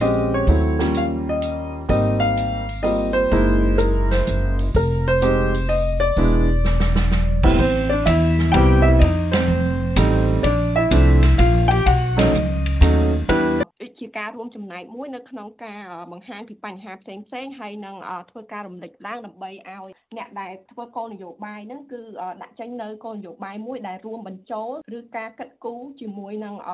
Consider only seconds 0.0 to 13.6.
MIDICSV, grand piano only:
0, 0, Header, 1, 2, 480
1, 0, Start_track
1, 0, Tempo, 474684
1, 472, Time_signature, 3, 2, 24, 8
1, 13785, End_track
2, 0, Start_track
2, 0, Title_t, "Grand piano"
2, 0, Program_c, 0, 0
2, 9, Note_on_c, 0, 56, 48
2, 9, Note_on_c, 0, 60, 43
2, 12, Note_on_c, 0, 61, 40
2, 13, Note_on_c, 0, 75, 79
2, 16, Note_on_c, 0, 67, 51
2, 334, Note_off_c, 0, 75, 0
2, 347, Note_on_c, 0, 73, 79
2, 477, Note_off_c, 0, 60, 0
2, 481, Note_off_c, 0, 56, 0
2, 482, Note_off_c, 0, 61, 0
2, 485, Note_off_c, 0, 67, 0
2, 491, Note_on_c, 0, 54, 43
2, 491, Note_on_c, 0, 64, 45
2, 493, Note_on_c, 0, 57, 42
2, 493, Note_on_c, 0, 60, 37
2, 772, Note_off_c, 0, 54, 0
2, 772, Note_off_c, 0, 64, 0
2, 773, Note_off_c, 0, 57, 0
2, 773, Note_off_c, 0, 60, 0
2, 800, Note_on_c, 0, 58, 41
2, 801, Note_on_c, 0, 55, 44
2, 808, Note_on_c, 0, 61, 43
2, 809, Note_on_c, 0, 65, 49
2, 984, Note_on_c, 0, 77, 71
2, 987, Note_off_c, 0, 73, 0
2, 1053, Note_off_c, 0, 77, 0
2, 1307, Note_on_c, 0, 75, 70
2, 1739, Note_off_c, 0, 75, 0
2, 1821, Note_off_c, 0, 58, 0
2, 1822, Note_off_c, 0, 55, 0
2, 1825, Note_off_c, 0, 61, 0
2, 1826, Note_off_c, 0, 65, 0
2, 1907, Note_on_c, 0, 55, 48
2, 1911, Note_on_c, 0, 58, 40
2, 1916, Note_on_c, 0, 60, 45
2, 1919, Note_on_c, 0, 75, 86
2, 1921, Note_on_c, 0, 63, 49
2, 2223, Note_on_c, 0, 77, 94
2, 2249, Note_off_c, 0, 75, 0
2, 2648, Note_off_c, 0, 55, 0
2, 2651, Note_off_c, 0, 58, 0
2, 2653, Note_off_c, 0, 60, 0
2, 2656, Note_off_c, 0, 63, 0
2, 2859, Note_on_c, 0, 75, 78
2, 2868, Note_on_c, 0, 55, 38
2, 2869, Note_on_c, 0, 58, 34
2, 2873, Note_on_c, 0, 60, 34
2, 2881, Note_on_c, 0, 65, 45
2, 2887, Note_off_c, 0, 77, 0
2, 3166, Note_off_c, 0, 75, 0
2, 3167, Note_on_c, 0, 72, 94
2, 3344, Note_off_c, 0, 58, 0
2, 3350, Note_on_c, 0, 56, 58
2, 3352, Note_off_c, 0, 55, 0
2, 3354, Note_off_c, 0, 60, 0
2, 3358, Note_off_c, 0, 65, 0
2, 3359, Note_on_c, 0, 58, 57
2, 3363, Note_on_c, 0, 63, 55
2, 3363, Note_on_c, 0, 64, 69
2, 3822, Note_on_c, 0, 70, 76
2, 3840, Note_off_c, 0, 72, 0
2, 4128, Note_off_c, 0, 70, 0
2, 4158, Note_on_c, 0, 72, 69
2, 4604, Note_off_c, 0, 72, 0
2, 4699, Note_off_c, 0, 56, 0
2, 4703, Note_off_c, 0, 58, 0
2, 4705, Note_off_c, 0, 63, 0
2, 4705, Note_off_c, 0, 64, 0
2, 4815, Note_on_c, 0, 70, 73
2, 5134, Note_on_c, 0, 72, 96
2, 5137, Note_off_c, 0, 70, 0
2, 5278, Note_on_c, 0, 60, 51
2, 5280, Note_on_c, 0, 56, 52
2, 5280, Note_on_c, 0, 67, 62
2, 5285, Note_on_c, 0, 63, 43
2, 5568, Note_off_c, 0, 56, 0
2, 5568, Note_off_c, 0, 60, 0
2, 5568, Note_off_c, 0, 67, 0
2, 5571, Note_off_c, 0, 63, 0
2, 5751, Note_on_c, 0, 75, 82
2, 5783, Note_off_c, 0, 72, 0
2, 6067, Note_on_c, 0, 74, 96
2, 6087, Note_off_c, 0, 75, 0
2, 6245, Note_on_c, 0, 59, 49
2, 6247, Note_on_c, 0, 56, 53
2, 6249, Note_on_c, 0, 62, 48
2, 6250, Note_on_c, 0, 64, 55
2, 6531, Note_off_c, 0, 59, 0
2, 6532, Note_off_c, 0, 56, 0
2, 6533, Note_off_c, 0, 62, 0
2, 6534, Note_off_c, 0, 64, 0
2, 7474, Note_off_c, 0, 74, 0
2, 7521, Note_on_c, 0, 55, 57
2, 7523, Note_on_c, 0, 45, 61
2, 7523, Note_on_c, 0, 60, 52
2, 7525, Note_on_c, 0, 59, 53
2, 7531, Note_on_c, 0, 64, 69
2, 7663, Note_off_c, 0, 55, 0
2, 7664, Note_off_c, 0, 45, 0
2, 7664, Note_off_c, 0, 59, 0
2, 7664, Note_off_c, 0, 60, 0
2, 7667, Note_off_c, 0, 64, 0
2, 7678, Note_on_c, 0, 72, 75
2, 7700, Note_on_c, 0, 60, 56
2, 7983, Note_on_c, 0, 74, 80
2, 7990, Note_off_c, 0, 60, 0
2, 8010, Note_off_c, 0, 72, 0
2, 8010, Note_on_c, 0, 62, 60
2, 8138, Note_off_c, 0, 74, 0
2, 8147, Note_on_c, 0, 76, 81
2, 8152, Note_off_c, 0, 62, 0
2, 8184, Note_on_c, 0, 64, 70
2, 8613, Note_on_c, 0, 79, 88
2, 8619, Note_off_c, 0, 64, 0
2, 8632, Note_on_c, 0, 55, 71
2, 8636, Note_on_c, 0, 60, 63
2, 8638, Note_on_c, 0, 59, 64
2, 8644, Note_on_c, 0, 64, 66
2, 8647, Note_off_c, 0, 76, 0
2, 8660, Note_on_c, 0, 67, 68
2, 8921, Note_on_c, 0, 76, 89
2, 8925, Note_off_c, 0, 79, 0
2, 8950, Note_off_c, 0, 67, 0
2, 8963, Note_off_c, 0, 64, 0
2, 8979, Note_on_c, 0, 64, 62
2, 9086, Note_off_c, 0, 76, 0
2, 9094, Note_on_c, 0, 75, 82
2, 9115, Note_off_c, 0, 55, 0
2, 9117, Note_off_c, 0, 60, 0
2, 9117, Note_off_c, 0, 64, 0
2, 9118, Note_off_c, 0, 59, 0
2, 9141, Note_on_c, 0, 63, 67
2, 9421, Note_on_c, 0, 72, 79
2, 9430, Note_off_c, 0, 63, 0
2, 9438, Note_off_c, 0, 75, 0
2, 9473, Note_on_c, 0, 60, 60
2, 10068, Note_off_c, 0, 60, 0
2, 10079, Note_on_c, 0, 55, 64
2, 10082, Note_on_c, 0, 57, 57
2, 10083, Note_on_c, 0, 60, 58
2, 10086, Note_on_c, 0, 63, 70
2, 10350, Note_off_c, 0, 72, 0
2, 10548, Note_on_c, 0, 74, 81
2, 10558, Note_off_c, 0, 55, 0
2, 10560, Note_off_c, 0, 57, 0
2, 10561, Note_off_c, 0, 60, 0
2, 10562, Note_off_c, 0, 63, 0
2, 10574, Note_on_c, 0, 62, 56
2, 10867, Note_off_c, 0, 62, 0
2, 10877, Note_on_c, 0, 76, 86
2, 10885, Note_off_c, 0, 74, 0
2, 10901, Note_on_c, 0, 64, 67
2, 11036, Note_on_c, 0, 53, 56
2, 11039, Note_on_c, 0, 62, 71
2, 11040, Note_on_c, 0, 57, 60
2, 11041, Note_on_c, 0, 60, 53
2, 11327, Note_off_c, 0, 53, 0
2, 11329, Note_off_c, 0, 57, 0
2, 11329, Note_off_c, 0, 62, 0
2, 11330, Note_off_c, 0, 60, 0
2, 11476, Note_off_c, 0, 76, 0
2, 11488, Note_off_c, 0, 64, 0
2, 11509, Note_on_c, 0, 77, 79
2, 11525, Note_on_c, 0, 65, 67
2, 11811, Note_on_c, 0, 79, 97
2, 11822, Note_off_c, 0, 65, 0
2, 11838, Note_on_c, 0, 67, 77
2, 11846, Note_off_c, 0, 77, 0
2, 11985, Note_off_c, 0, 67, 0
2, 11988, Note_off_c, 0, 79, 0
2, 11994, Note_on_c, 0, 78, 87
2, 12008, Note_on_c, 0, 66, 72
2, 12296, Note_off_c, 0, 78, 0
2, 12303, Note_off_c, 0, 66, 0
2, 12303, Note_on_c, 0, 54, 60
2, 12310, Note_on_c, 0, 57, 64
2, 12315, Note_on_c, 0, 61, 64
2, 12315, Note_on_c, 0, 63, 73
2, 12317, Note_on_c, 0, 75, 84
2, 12453, Note_off_c, 0, 54, 0
2, 12457, Note_off_c, 0, 57, 0
2, 12459, Note_off_c, 0, 61, 0
2, 12459, Note_off_c, 0, 63, 0
2, 12954, Note_on_c, 0, 54, 57
2, 12960, Note_on_c, 0, 61, 57
2, 12961, Note_on_c, 0, 57, 58
2, 12967, Note_on_c, 0, 63, 70
2, 13238, Note_off_c, 0, 75, 0
2, 13246, Note_off_c, 0, 54, 0
2, 13249, Note_off_c, 0, 57, 0
2, 13249, Note_off_c, 0, 61, 0
2, 13252, Note_off_c, 0, 63, 0
2, 13436, Note_on_c, 0, 59, 55
2, 13438, Note_on_c, 0, 55, 63
2, 13439, Note_on_c, 0, 62, 59
2, 13439, Note_on_c, 0, 71, 86
2, 13440, Note_on_c, 0, 64, 75
2, 13738, Note_off_c, 0, 71, 0
2, 13754, Note_off_c, 0, 62, 0
2, 13785, Note_off_c, 0, 55, 0
2, 13785, Note_off_c, 0, 59, 0
2, 13785, Note_off_c, 0, 64, 0
2, 13785, End_track
0, 0, End_of_file